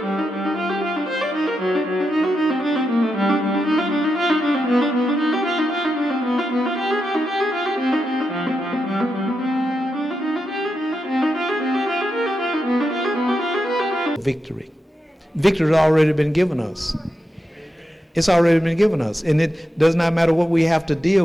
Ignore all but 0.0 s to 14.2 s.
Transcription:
\new Staff \with { instrumentName = "Viola" } { \time 3/4 \key g \minor \tempo 4 = 115 g16 ees'16 g16 ees'16 f'16 g'16 f'16 d'16 c''16 d''16 ees'16 bes'16 | fis16 d'16 fis16 d'16 ees'16 fis'16 ees'16 c'16 d'16 c'16 bes16 a16 | g16 d'16 g16 d'16 ees'16 f'16 d'16 ees'16 f'16 ees'16 d'16 c'16 | \key c \minor b16 d'16 b16 d'16 ees'16 g'16 f'16 ees'16 f'16 ees'16 d'16 c'16 |
b16 f'16 b16 f'16 g'16 aes'16 g'16 ees'16 g'16 aes'16 f'16 g'16 | c'16 ees'16 c'16 ees'16 f16 c'16 f16 c'16 g16 b16 g16 b16 | c'4 d'16 f'16 ees'16 f'16 g'16 aes'16 ees'16 f'16 | c'16 ees'16 f'16 aes'16 c'16 g'16 f'16 aes'16 bes'16 g'16 f'16 ees'16 |
b16 d'16 f'16 aes'16 b16 g'16 f'16 aes'16 b'16 g'16 f'16 d'16 | }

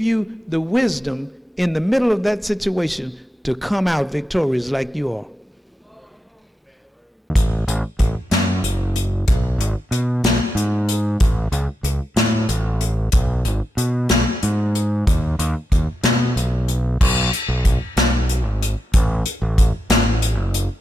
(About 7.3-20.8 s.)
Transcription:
<<
  \new Staff \with { instrumentName = "Fingered electric bass" } { \clef bass \time 6/8 \key gis \phrygian \tempo 4. = 62 a,,8 a,,16 r16 a,,16 r16 fis,8 fis,,4 | b,,8 gis,,16 r16 b,8 b,,16 r16 gis,4 | a,,8 cis,16 r16 cis,16 r16 a,8 a,,4 | b,,8 gis,,16 r16 b,8 b,,16 r16 gis,4 |
dis,8 dis,16 r16 dis,16 r16 b,8 b,,4 | b,,8 r16 b,,8 r16 b,,8. gis,,8 r16 | a,,8 r16 a,,8 r16 a,,8. fis,,8 r16 | }
  \new DrumStaff \with { instrumentName = "Drums" } \drummode { \time 6/8 <hh bd>8 hh8 <hh bd>8 <hh sn>8 hh8 hh8 | <hh bd>8 hh8 hh8 <hh sn>8 hh8 hh8 | <hh bd>8 hh8 hh8 <hh sn>8 hh8 hh8 | <hh bd>8 hh8 hh8 <hh sn>8 hh8 hh8 |
<hh bd>8 hh8 <hh bd>8 <hh sn>8 hh8 hh8 | <cymc bd>8 hh8 <hh bd>8 <hh sn>8 hh8 hh8 | <hh bd>8 hh8 <hh bd>8 <hh sn>8 hh8 hh8 | }
>>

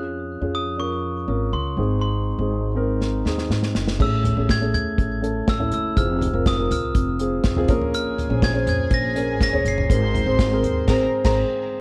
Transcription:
<<
  \new Staff \with { instrumentName = "Glockenspiel" } { \time 4/4 \key aes \mixolydian \tempo 4 = 122 r4 ees'''8 des'''4. c'''4 | c'''2. r4 | e'''4 gis'''8 gis'''4. e'''8 e'''8 | f'''4 ees'''8 f'''2 r8 |
f'''4 aes'''8 aes'''8 bes'''4 bes'''8 c''''8~ | c''''2. r4 | }
  \new Staff \with { instrumentName = "Violin section" } { \time 4/4 \key aes \mixolydian r1 | r1 | r1 | r1 |
<aes' aes''>1 | <c'' c'''>2 <bes' bes''>8 r16 <bes' bes''>8 r8. | }
  \new Staff \with { instrumentName = "Grand piano" } { \time 4/4 \key aes \mixolydian <des' f' aes'>8 r16 <des' f' aes'>8 r16 <des' f' bes'>8. r16 <des' f' bes'>4 <c' ees' aes'>8~ | <c' ees' aes'>8 r16 <c' ees' aes'>8 r16 <c' ees' bes'>8. r16 <c' ees' aes'>4 r8 | <a cis' gis'>8 r16 <a cis' gis'>16 r16 <a cis' gis'>4 r16 <a cis' a'>8 r16 <a cis' e'>8 r16 | <c' f' aes'>8 r16 <c' f' bes'>16 r16 <c' f' bes'>4 r16 <c' f' aes'>8 r16 <c' f' aes'>16 <des' aes' bes'>8~ |
<des' aes' bes'>8 r16 <des' aes' c''>16 r16 <des' aes' c''>4 r16 <des' aes' bes'>8 r16 <des' aes' des''>8 r16 | <c' aes' bes'>8 r16 <c' aes' c''>16 r16 <c' aes' bes'>8. <c' aes' c''>8 r16 <c' aes' c''>8 r8. | }
  \new Staff \with { instrumentName = "Grand piano" } { \clef bass \time 4/4 \key aes \mixolydian r2. r8 aes,8~ | aes,4 r2. | a,4. r2 r8 | r2. r8 bes,8~ |
bes,4 r2. | aes,4. r2 r8 | }
  \new Staff \with { instrumentName = "Upright bass" } { \clef bass \time 4/4 \key aes \mixolydian f,8. f,4.~ f,16 aes,,8 des,8 aes,,8~ | aes,,8. aes,,4.~ aes,,16 ees,8 aes,8 ges,,8 | a,,8. a,,8. e,8 a,,4 a,,8 ges,,8 | f,,8. f,,8. c,8 f,,4 f,,8 bes,,8~ |
bes,,8. bes,,8. f,8 bes,,4 f,,8 ges,,8 | aes,,8. aes,,8. ees,8 aes,,8 r16 aes,,8 r8. | }
  \new DrumStaff \with { instrumentName = "Drums" } \drummode { \time 4/4 r4 r4 r4 r4 | r4 r4 sn8 sn16 sn16 sn16 sn16 sn16 sn16 | <cymc bd>8 <hh tomfh>8 <hh bd sn>8 <hh tomfh>8 <hh bd>8 hh8 <hh bd sn>16 tomfh16 hh8 | <hh bd>8 <hh tomfh>8 <hh bd sn>8 <hh tomfh>8 <hh bd>8 hh8 <hh bd sn>16 tomfh16 <hh bd>16 tomfh16 |
hh8 <hh tomfh>8 <hh bd sn>8 <hh tomfh>8 <hh bd>8 hh8 <hh bd sn>16 tomfh16 hh16 tomfh16 | <hh bd>8 <hh tomfh>8 <hh bd sn>8 <hh tomfh>8 <cymc bd sn>8. <cymc bd sn>16 r4 | }
>>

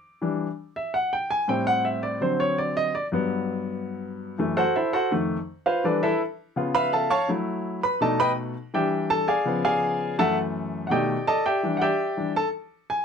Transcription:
<<
  \new Staff \with { instrumentName = "Grand piano" } { \time 4/4 \key e \minor \tempo 4 = 166 r2 e''8 fis''8 g''8 gis''8 | g''8 fis''8 e''8 d''8 c''8 cis''8 d''8 dis''8 | d''8 r2. r8 | r8 <fis' a' c'' fis''>8 <e' a' c'' e''>8 <fis' a' c'' fis''>8 r4. <f' b' c'' f''>8 |
<a' b' d''>8 <e' a' b' e''>8 r4. <b' e'' eis'' b''>8 <a' e'' eis'' a''>8 <cis'' eis'' a'' cis'''>8 | r4. <b' b''>8 <a' d'' dis'' a''>8 <b' dis'' g'' b''>8 r4 | <g' d'' e'' g''>4 <a' a''>8 <gis' d'' f'' gis''>4 <gis' d'' eis'' gis''>4. | <a' e'' fis'' a''>8 r4. <g' d'' dis'' fis'' g''>4 <a' d'' dis'' a''>8 <g' d'' e'' g''>8~ |
<g' d'' e'' g''>8 <g' d'' e'' fis'' g''>4. <a' a''>8 r4 gis''8 | }
  \new Staff \with { instrumentName = "Grand piano" } { \clef bass \time 4/4 \key e \minor r8 <e g d'>8 r2. | <a, g c'>2 <d fis c'>2 | r8 <g, fis b>2.~ <g, fis b>8 | <fis, e a>8 r4. <f, ees a>8 r4. |
<e g d'>8 r4. <cis b eis'>4. r8 | <fis a e'>4. r8 <b, a dis'>4. r8 | <e g d'>4. r8 <cis eis b>2 | <fis, e a>2 <b, dis a>8 r4. |
<e g d'>8 r4 <e g d'>8 r2 | }
>>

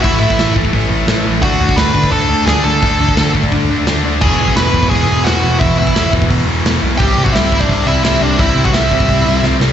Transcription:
<<
  \new Staff \with { instrumentName = "Lead electric guitar" } { \time 4/4 \key d \lydian \tempo 4 = 172 <e' e''>8 <e' e''>4 r2 r8 | <fis' fis''>4 <b' b''>4 <a' a''>4 <gis' gis''>8 <a' a''>8~ | <a' a''>4. r2 r8 | <gis' gis''>4 <b' b''>4 <gis' gis''>4 <fis' fis''>4 |
<e' e''>8 <e' e''>4 r2 r8 | <g' g''>8. <fis' fis''>16 <e' e''>8. <d' d''>8. <e' e''>8 <e' e''>8 <d' d''>8 | <e' e''>8. <fis' fis''>16 <e' e''>2 r4 | }
  \new Staff \with { instrumentName = "Distorted electric guitar" } { \clef bass \time 4/4 \key d \lydian <a, e a>4. <a, e a>4. <a, e a>4 | <d a d'>4. <d a d'>4. <d a d'>4 | <d a d'>4. <d a d'>4. <d a d'>4 | <e, b, e>4. <e, b, e>4. <e, b, e>4 |
<e, b, e>4. <e, b, e>4. <e, b, e>4 | <c g c'>4. <c g c'>4. <c g c'>4 | <c g c'>4. <c g c'>4. <c g c'>4 | }
  \new Staff \with { instrumentName = "Overdriven electric guitar" } { \clef bass \time 4/4 \key d \lydian <a, e a>8 <a, e a>8 <a, e a>8 <a, e a>8 <a, e a>8 <a, e a>8 <a, e a>8 <a, e a>8 | <d a d'>8 <d a d'>8 <d a d'>8 <d a d'>8 <d a d'>8 <d a d'>8 <d a d'>8 <d a d'>8 | <d a d'>8 <d a d'>8 <d a d'>8 <d a d'>8 <d a d'>8 <d a d'>8 <d a d'>8 <d a d'>8 | <e, b, e>8 <e, b, e>8 <e, b, e>8 <e, b, e>8 <e, b, e>8 <e, b, e>8 <e, b, e>8 <e, b, e>8 |
<e, b, e>8 <e, b, e>8 <e, b, e>8 <e, b, e>8 <e, b, e>8 <e, b, e>8 <e, b, e>8 <e, b, e>8 | <c g c'>8 <c g c'>8 <c g c'>8 <c g c'>8 <c g c'>8 <c g c'>8 <c g c'>8 <c g c'>8 | <c g c'>8 <c g c'>8 <c g c'>8 <c g c'>8 <c g c'>8 <c g c'>8 <c g c'>8 <c g c'>8 | }
  \new Staff \with { instrumentName = "Overdriven electric guitar" } { \clef bass \time 4/4 \key d \lydian <a, e a>8 <a, e a>8 <a, e a>8 <a, e a>8 <a, e a>8 <a, e a>8 <a, e a>8 <a, e a>8 | <d a d'>8 <d a d'>8 <d a d'>8 <d a d'>8 <d a d'>8 <d a d'>8 <d a d'>8 <d a d'>8 | <d a d'>8 <d a d'>8 <d a d'>8 <d a d'>8 <d a d'>8 <d a d'>8 <d a d'>8 <d a d'>8 | <e, b, e>8 <e, b, e>8 <e, b, e>8 <e, b, e>8 <e, b, e>8 <e, b, e>8 <e, b, e>8 <e, b, e>8 |
<e, b, e>8 <e, b, e>8 <e, b, e>8 <e, b, e>8 <e, b, e>8 <e, b, e>8 <e, b, e>8 <e, b, e>8 | <c g c'>8 <c g c'>8 <c g c'>8 <c g c'>8 <c g c'>8 <c g c'>8 <c g c'>8 <c g c'>8 | <c g c'>8 <c g c'>8 <c g c'>8 <c g c'>8 <c g c'>8 <c g c'>8 <c g c'>8 <c g c'>8 | }
  \new Staff \with { instrumentName = "Picked electric bass" } { \clef bass \time 4/4 \key d \lydian a,,8 a,,8 a,,8 a,,8 a,,8 a,,8 a,,8 a,,8 | d,8 d,8 d,8 d,8 d,8 d,8 d,8 d,8 | d,8 d,8 d,8 d,8 d,8 d,8 d,8 d,8 | e,,8 e,,8 e,,8 e,,8 e,,8 e,,8 e,,8 e,,8 |
e,,8 e,,8 e,,8 e,,8 e,,8 e,,8 e,,8 b,,8 | c,8 c,8 c,8 c,8 c,8 c,8 c,8 c,8 | c,8 c,8 c,8 c,8 c,8 c,8 c,8 c,8 | }
  \new DrumStaff \with { instrumentName = "Drums" } \drummode { \time 4/4 <hho bd>8. bd16 <hho sn>8 bd16 bd16 <hho bd>4 <hho sn>4 | <hho bd>8. bd16 <hho sn>8 bd16 bd16 <hho bd>4 <hho sn>4 | <hho bd>8. bd16 <hho sn>8 bd16 bd16 <hho bd>4 <hho sn>4 | <cymc bd>8. bd16 <hho sn>8 bd16 bd16 <hho bd>4 <hho sn>4 |
<hho bd>8. bd16 <hho sn>8 bd16 bd16 <hho bd>4 <hho sn>4 | <hho bd>8. bd16 <hho sn>8 bd16 bd16 <hho bd>4 <hho sn>4 | <hho bd>8. bd16 <hho sn>8 bd16 bd16 <hho bd>4 sn8 sn8 | }
>>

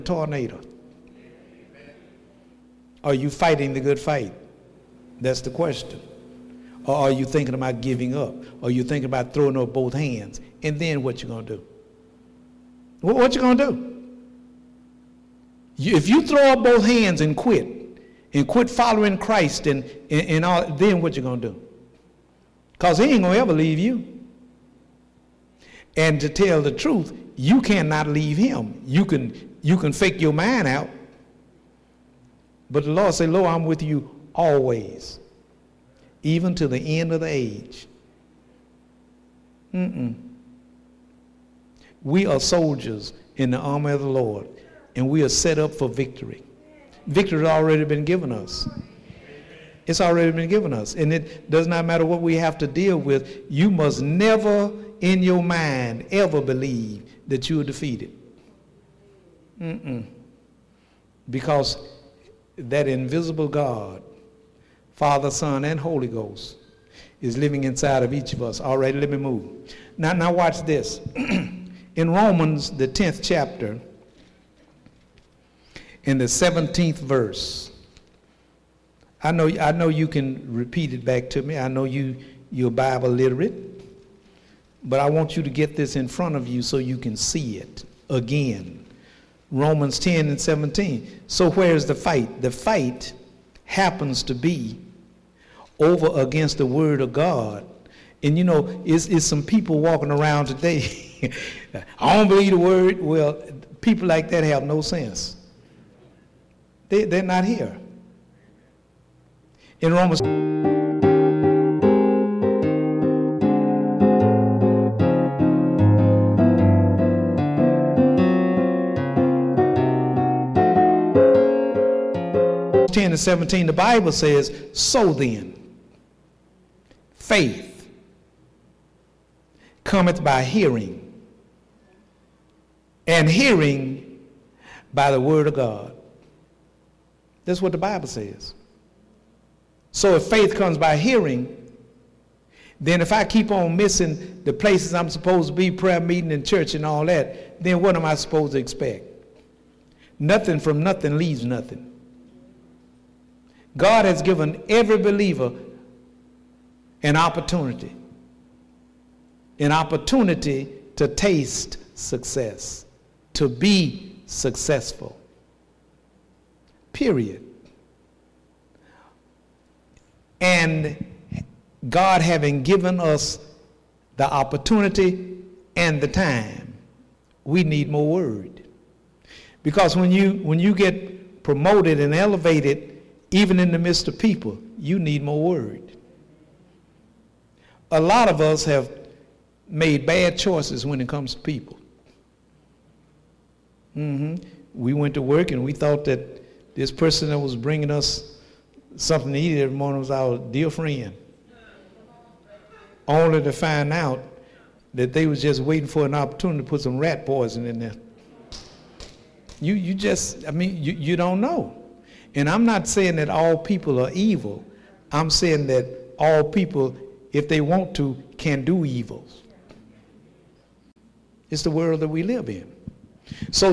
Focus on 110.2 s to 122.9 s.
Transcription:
\new Staff \with { instrumentName = "Nylon-string guitar" } { \time 4/4 \key ees \major \tempo 4 = 151 << { <bes d' g'>8 r8 <bes d' g'>8 r8 <bes des' g'>8 r8 <bes des' g'>8 r8 | \key aes \major <c' g' bes'>4 r8 <c' g' bes'>4. <c' g' bes'>8 r8 | <gis c' fis'>4. <gis c' fis'>4. <gis c' fis'>8 r8 | <f c' ees'>8 r8 <f c' ees'>4. <f c' ees'>4 <f ces' fes'>8~ |
<f ces' fes'>4 <f b e'>4 r8 <f b e'>4 <bes c' f'>8~ | <bes c' f'>4 <bes c' f'>4. <bes c' f'>4 <bes ees' ges'>8~ | <bes ees' ges'>4 <bes ees' ges'>8 r8 <a ees' ges'>8 <a ees' ges'>4 <des' aes' c''>8~ | <des' aes' c''>4 <des' aes' c''>4. <des' aes' c''>4 <des' g' c''>8 | } \\ { ees2 ees2 | aes2 ees2 | d2 a,2 | des2 aes,2 |
g,2 d2 | ges2 des2 | c2 f2 | bes2 f2 | } >> }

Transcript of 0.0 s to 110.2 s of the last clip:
tornado. Are you fighting the good fight? That's the question. Or are you thinking about giving up? Or are you thinking about throwing up both hands? And then what you going to do? What you going to do? If you throw up both hands and quit, and quit following Christ, and, and, and all, then what you going to do? Because he ain't going to ever leave you. And to tell the truth, you cannot leave him. You can, you can fake your mind out. But the Lord said, Lord, I'm with you always, even to the end of the age. Mm-mm. We are soldiers in the army of the Lord and we are set up for victory. Victory has already been given us. It's already been given us. And it does not matter what we have to deal with. You must never in your mind ever believe that you are defeated. Mm-mm. Because that invisible God, Father, Son, and Holy Ghost, is living inside of each of us. All right, let me move. Now, now watch this. in Romans, the 10th chapter, in the 17th verse. I know, I know you can repeat it back to me. I know you, you're Bible literate. But I want you to get this in front of you so you can see it again. Romans 10 and 17. So where's the fight? The fight happens to be over against the word of God. And you know, it's, it's some people walking around today. I don't believe the word. Well, people like that have no sense. They, they're not here. In Romans